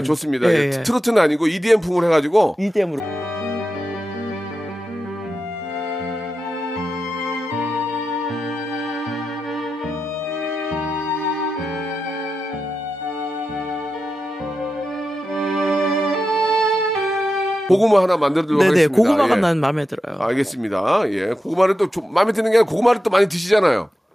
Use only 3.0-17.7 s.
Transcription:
X:1
M:3/4
L:1/16
Q:1/4=76
K:Gm
V:1 name="Violin"
e4 d6 z2 | f6 a2 c'4 | b4 g6 z2 | e4 b4 g4 |
^f8- f2 z2 | d4 a4 g4 |]
V:2 name="Violin"
G12 | z2 A4 A4 A2 | B2 B4 B4 B2 | z2 G4 G2 A2 A2 |
z2 A2 A2 B2 c2 d2 | d4 a4 g4 |]
V:3 name="Viola"
D, G, B, G, D, G, B, G, D, G, B, G, | z2 C4 C4 C2 | D2 D4 D4 D2 | z2 E4 E2 ^C2 C2 |
z2 D4 D4 D2 | G,4 z8 |]
V:4 name="Cello" clef=bass
G,,12 | F,,4 F,,4 F,,4 | B,,4 B,,4 B,,4 | E,,4 E,,4 =E,,4 |
D,,4 D,,4 D,,4 | D4 A4 G4 |]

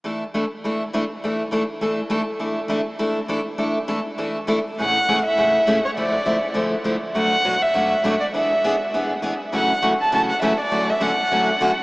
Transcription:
X:1
M:4/4
L:1/8
Q:"Swing" 1/4=202
K:Emix
V:1 name="Violin"
z8 | z8 | z8 | z8 |
f3 e4 c | d4 z4 | f3 e4 d | e4 z4 |
f2 z a a f e d- | d e f4- f z |]
V:2 name="Steel-string acoustic guitar"
[E,A,DEA] z [E,A,DEA] z [E,A,DEA] z [E,A,DEA] z | [E,A,DEA] z [E,A,DEA] z [E,A,DEA] z [E,A,DEA] z | [E,A,DEA] z [E,A,DEA] z [E,A,DEA] z [E,A,DEA] z | [E,A,DEA] z [E,A,DEA] z [E,A,DEA] z [E,A,DEA] z |
[A,,C,E,A,CG] z [A,,C,E,A,CG] z [A,,C,E,A,CG] z [A,,C,E,A,CG] z | [D,=F,A,E] z [D,F,A,E] z [D,F,A,E] z [D,F,A,E] z | [B,,F,A,DF] z [B,,F,A,DF] z [B,,F,A,DF] z [B,,F,A,DF] z | [E,B,DG] z [E,B,DG] z [E,B,DG] z [E,B,DG] z |
[F,,C,E,A,CF] z [F,,C,E,A,CF] z [F,,C,E,A,CF] z [F,,C,E,A,CF] z | [D,F,A,CF] z [D,F,A,CF] z [D,F,A,CF] z [D,F,A,CF] z |]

